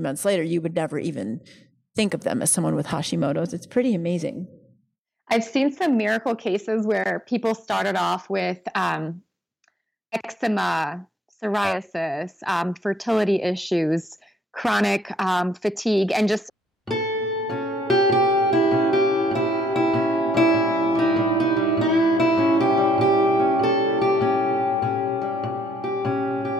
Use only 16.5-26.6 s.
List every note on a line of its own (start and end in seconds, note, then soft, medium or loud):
16.87 17.45 A2 medium
16.87 17.90 A4 loud
17.49 18.06 A2 medium
17.49 18.71 C#4 soft
17.90 18.11 G4 loud
18.10 18.67 A2 medium
18.10 18.52 G4 loud
18.53 18.93 E4 medium
18.71 19.28 A2 medium
18.71 19.94 C#4 soft
18.93 19.33 G4 medium
19.31 19.89 A2 medium
19.35 19.75 E4 medium
19.76 20.36 E4 medium
19.93 20.51 A2 medium
19.93 20.98 C#4 medium
20.34 20.95 G3 soft
20.34 21.58 E4 medium
20.54 21.12 A2 medium
20.95 21.16 G3 soft
20.95 21.38 D#4 medium
21.16 21.73 A2 medium
21.16 21.56 G3 soft
21.40 21.79 D#4 medium
21.57 22.77 G3 soft
21.77 22.34 A2 medium
21.81 22.18 E4 medium
22.20 22.60 E4 medium
22.37 22.95 A2 medium
22.37 23.38 C#4 medium
22.61 23.00 G4 medium
22.78 25.20 G3 soft
22.98 23.56 A2 medium
22.98 23.62 G4 loud
23.39 24.20 C#4 soft
23.59 24.17 A2 medium
23.63 24.01 A4 medium
24.02 25.23 G4 medium
24.21 24.78 A2 medium
24.21 24.81 C#4 soft
24.82 25.39 A2 medium
24.82 26.04 C#4 soft
25.22 26.60 G3 soft
25.44 26.01 A2 medium
25.84 26.44 G4 medium
26.05 26.60 A2 medium
26.05 26.60 C#4 soft
26.45 26.60 G4 soft